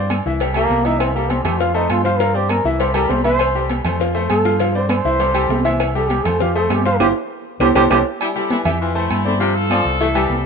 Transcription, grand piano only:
Already playing: C4 C5 D5
0.26 E3 E4 E5
0.41 G3 G4 A4
0.56 G3 G4 A4
0.86 E3 E4 E5
1.16 G3 G4 A4
1.45 A3 A4 C5
1.60 F3 F4 F5
1.74 A3 A4 C5
2.05 F3 F4 F5
2.19 F3 F4 F5
2.34 C4 C5 D5
2.65 E3 E4 E5
2.80 G3 G4 A4
2.94 G3 G4 A4
3.25 E3 E4 E5
3.55 G3 G4 A4
3.85 A3 A4 C5
4.00 F3 F4 F5
4.15 A3 A4 C5
4.45 F3 F4 F5
4.60 F3 F4 F5
4.75 C4 C5 D5
5.05 E3 E4 E5
5.20 G3 G4 A4
5.34 G3 G4 A4
5.64 E3 E4 E5
5.95 G3 G4 A4
6.25 A3 A4 C5
6.41 F3 F4 F5
6.55 A3 A4 C5
6.86 F3 F4 F5
7.00 F4 G4 C5
7.61 G4 A4 C5
7.76 G4 A4 C5
7.91 G4 A4 C5
8.36 G3 G4 A4
8.65 E3 E4 E5
8.95 A3 A4 C5
9.25 C4 C5 D5
9.40 F3 F4 F5
9.71 C4 C5 D5
10.01 E3 E4 E5
10.15 G3 G4 A4

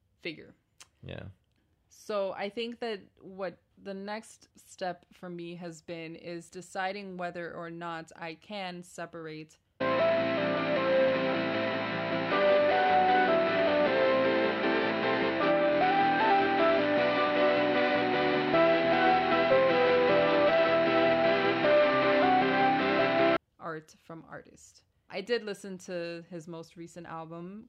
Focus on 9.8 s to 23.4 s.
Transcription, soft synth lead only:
Already playing: C5
9.99 E5
10.37 D5
10.76 C5
12.31 D5
12.71 F#5
13.08 F#5
13.28 E5
13.67 D5
13.86 C5
15.40 D5
15.81 F#5
15.90 G5
16.20 A5
16.30 G5
16.59 E5
16.78 D5
18.53 E5
18.92 F#5
19.31 E5
19.51 C5
19.70 B4
20.09 D5
20.48 E5
21.64 D5
22.22 F#5
22.41 G5
22.98 E5

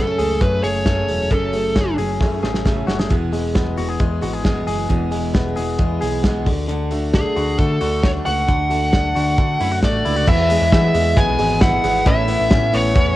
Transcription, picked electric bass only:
0.19 C#2
0.41 F#2
0.64 F#1
1.09 E1
1.31 F#1
1.98 F#1
2.21 F#2
2.43 A1
2.88 F#1
3.11 E1
3.78 E1
4.00 E2
4.22 G#1
4.67 F#1
4.90 E1
5.57 E1
5.79 E2
6.02 B1
6.47 D2
7.37 D2
7.59 D3
7.82 D2
8.27 C#2
8.48 D2
9.16 D2
9.38 D3
9.61 F#2
9.83 A1
10.06 C#2
10.28 E2
10.62 E2
10.72 E3
10.94 E2
11.17 B1
11.39 G#1
11.84 G#1
12.06 A1
12.40 A1
12.52 A2
12.74 A1
12.96 E2

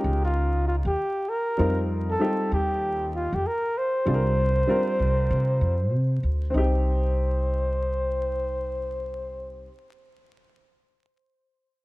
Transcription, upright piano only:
Already playing: G#3 C#4 D#4 F4 A#4
1.57 G3 C4 D#4 F4 A#4
2.19 G3 C4 D#4 F4 G4
4.05 G3 C4 D4 F4 G#4
4.14 A#4
4.67 G3 C4 D4 F4 A#4
6.50 C4 D#4
6.57 G4

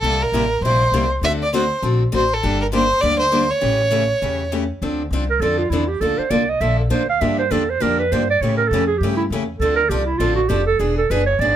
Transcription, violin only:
Already playing: A4
0.22 A#4
0.64 C5
1.25 E5
1.43 D5
1.55 C5
2.15 C5
2.34 A4
2.62 A#4
2.73 C5
3.01 D5
3.19 C5
3.50 C#5

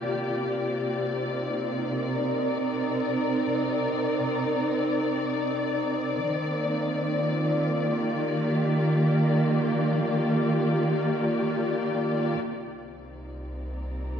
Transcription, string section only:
Already playing: A#3 F4 G4 D5
0.04 C3
0.55 C4
1.10 D#4
1.73 A#4
6.23 D#3
6.43 A#3
7.12 F4
7.93 G4
12.44 C3
12.79 C4
12.92 D#4
13.56 A#4

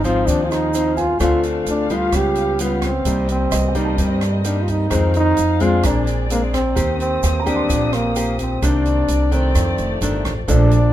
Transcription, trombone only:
0.05 F4
0.27 D4
0.45 F4
0.51 D#4
0.98 F4
1.21 F4
1.70 D4
1.93 F4
2.16 G4
2.62 B3
2.86 C4
3.31 C4
3.77 D#4
4.00 C4
4.46 D4
4.62 F4
4.70 D#4
5.17 D#4
5.63 F4
5.86 D4
6.32 A#3
6.54 C4
7.00 C4
7.47 D4
7.94 A#3
8.41 C4
8.64 D4
9.34 C4
10.50 D4

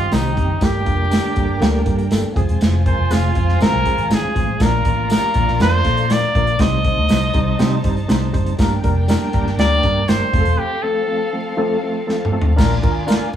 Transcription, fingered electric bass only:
0.12 C2
0.37 F#1
0.61 G1
0.87 F1
1.37 G1
1.49 G1
1.61 D2
1.86 G2
2.11 G1
2.37 F1
2.49 E1
2.61 F1
2.99 F1
3.11 F1
3.37 F2
3.61 G#1
3.73 C2
3.98 G#1
4.11 G#1
4.36 A1
4.60 A#1
4.86 A1
5.36 A#1
5.49 A#1
5.60 F2
5.85 A#2
6.35 A#1
6.59 C2
6.97 D2
7.10 C2
7.35 C2
7.59 C3
7.84 G1
8.09 C2
8.35 F#1
8.59 G1
8.84 F1
9.34 G1
9.46 G1
9.58 D2
9.84 G2
10.09 G1
10.34 F1
10.45 E1
12.58 A#1
12.84 G#1

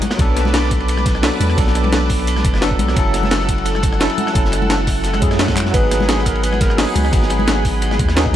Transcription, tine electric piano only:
0.17 F#3 B3 D4
0.21 A4
1.22 F#3 B3 D4 A4
1.55 F#3 B3 D4
1.60 A4
2.61 F#3 B3 D4 A4
2.94 F#3 C#4 E4
2.99 A4
3.99 F#3 C#4 E4 A4
4.32 F#3 C#4 E4
4.37 A4
5.21 F#3 C#4 E4 G#4
5.72 F#3 B3 D#4
5.76 G#4
6.77 F#3 B3 D#4 G#4
7.11 F#3 B3 D#4
7.15 G#4
8.16 F#3 B3 D#4 G#4

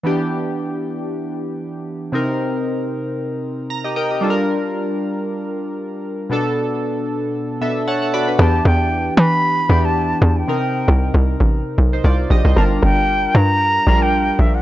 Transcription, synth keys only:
0.03 E3 B3 D4 G4
2.12 C3 C4 D#4 A#4
3.70 A#5
3.84 G4 D#5
3.96 A#4 D#5 G5
4.11 G4 D#5
4.21 G3 D4 F4 A4
4.30 A#4
6.30 B2 B3 D4 A4
7.61 B2 B3 D4 A4 E5
7.88 C#5 F#5 A5
8.02 A4 F#5
8.14 F#4 D5 B5
8.28 D4 B4
8.39 E3 B3 D4 G4
9.69 E3 B3 D4 G4
10.48 C3 C4 D#4 A#4
11.93 D#4 C5
12.05 F4 D5
12.31 G4 D#5
12.45 D#4 C5
12.56 G3 D4 F4 A#4
13.87 G3 D4 F4 A#4

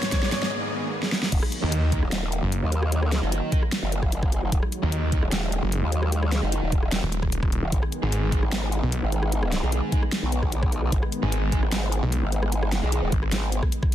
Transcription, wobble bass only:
1.32 D#1
2.03 D#1
2.63 D#2
3.04 D2
3.23 F#1
3.83 F#1
4.52 D#1
5.23 D#1
5.83 D#2
6.24 D2
6.43 F#1
6.63 D#1
7.63 D#1
7.72 G#1
8.43 G#1
9.03 G#1
9.63 B1
10.23 B1
10.92 G#1
11.63 G#1
12.23 G#1
12.64 G1
12.83 B1
13.03 D#1
13.32 G#1

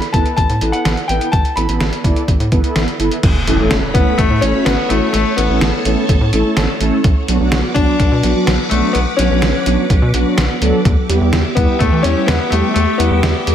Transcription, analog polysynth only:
0.14 B3 E4 A4 B4
0.61 B3 E4 A4 B4
0.73 B3 E4 A4 B4
1.09 B3 E4 A4 B4
1.57 B3 E4 A4 B4
1.69 B3 E4 A4 B4
2.04 B3 E4 A4 D5
2.52 B3 E4 A4 B4
2.64 B3 E4 A4 B4
2.99 B3 E4 A4 B4
3.47 A3 C#4 E4 A4
3.59 A3 C#4 E4 A4
3.95 A3 C#4 E4 A4
4.42 A3 C#4 E4 A4
4.54 A3 C#4 E4 F#4
4.90 A3 C#4 E4 F#4
5.38 A3 C#4 E4 A4
5.50 A3 C#4 E4 A4
5.86 A3 C#4 E4 A4
6.33 A3 C#4 E4 A4
6.45 A3 C#4 E4 A4
6.81 A3 C#4 E4 A4
7.28 F#3 B3 D4 F#4
7.40 F#3 B3 D4 F#4
7.76 F#3 B3 D4 F#4
8.24 F#3 B3 D4 F#4
8.36 F#3 B3 D4 F#4
8.71 F#3 B3 D4 F#4
9.19 F#3 B3 D4 F#4
9.31 F#3 B3 D4 F#4
9.66 F#3 B3 D4 F#4
10.14 F#3 B3 D4 F#4
10.26 F#3 B3 D4 F#4
10.62 F#3 B3 D4 A4
11.09 G3 B3 E4 G4
11.21 G3 B3 E4 G4
11.57 G3 B3 E4 G4
12.04 G3 B3 E4 G4
12.16 G3 B3 E4 G4
12.52 G3 B3 E4 G4
13.00 G3 B3 E4 G4
13.12 G3 B3 E4 G4
13.47 G3 B3 E4 A4

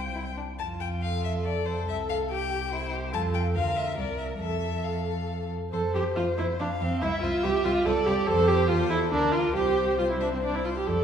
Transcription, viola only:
Already playing: C5
1.02 A4
1.87 A4
2.31 G4
2.71 C5
3.13 A4
3.55 A#4
3.97 A#4
4.40 A4
5.73 A4
5.95 G4
6.16 F4
6.38 E4
6.60 D4
6.81 C4
7.02 E4
7.22 F4
7.44 G4
7.65 F4
7.85 A4
8.06 G4
8.27 A4
8.48 G4
8.68 F4
8.90 E4
9.11 D4
9.32 F4
9.54 G4
9.98 F4
10.10 E4
10.21 D4
10.33 C4
10.43 D4
10.55 E4
10.65 F4
10.77 G4
10.87 A4

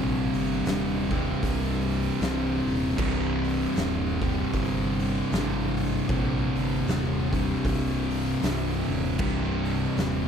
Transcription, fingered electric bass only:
Already playing: A#1
0.34 G1
0.65 D#1
1.43 C1
2.20 C1
2.66 D#1
2.99 C1
3.76 D#1
4.54 G1
5.31 G#1
6.09 A#1
6.55 G1
6.87 D#1
7.65 C1
8.42 C1
8.88 D#1
9.19 C1
9.97 D#1

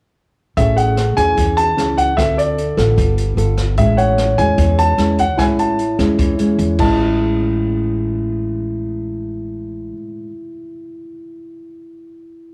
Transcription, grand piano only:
0.57 E5
0.77 F#5
1.17 G#5
1.57 A5
1.98 F#5
2.17 E5
2.38 D5
3.78 E5
3.97 F#5
4.38 G#5
4.79 A5
5.19 F#5
5.39 G#5
5.60 A5
6.80 A5

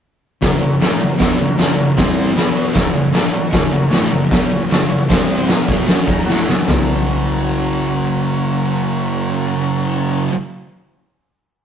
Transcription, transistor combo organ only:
0.42 C#4 F#4 A#4
0.61 C#4 F#4 A#4
0.82 C#4 F#4 A#4
1.01 C#4 F#4 A#4
1.21 C#4 F#4 A#4
1.42 C#4 F#4 A#4
1.63 C#4 F#4 A#4
1.80 C#4 F#4 A#4
1.97 C4 G4 C5
2.18 C4 G4 C5
2.37 B3 F#4 B4
2.54 B3 F#4 C#5
2.73 C#4 F#4 A#4
2.93 C#4 F#4 G#4
3.13 C#4 F#4 A#4
3.33 C#4 F#4 A#4
3.52 C#4 F#4 C#5
3.72 C#4 F#4 A#4
3.89 C#4 F#4 G#4
4.10 C#4 F#4 A#4
4.30 C#4 F#4 A#4
4.53 C#4 F#4 G#4
4.72 C#4 F#4 C#5
4.89 C#4 F#4 C#5
5.10 C4 G4 C5
5.32 C4 G4 C5
5.48 C#4 F#4 A#4
5.68 C#4 F#4 G#4
5.88 C#4 F#4 G#4
6.07 C#4 F#4 A#4 A#5
6.25 C#4 F#4 A#4 F#5
6.47 C#4 F#4 G#4
6.65 C#4 F#4 A#4

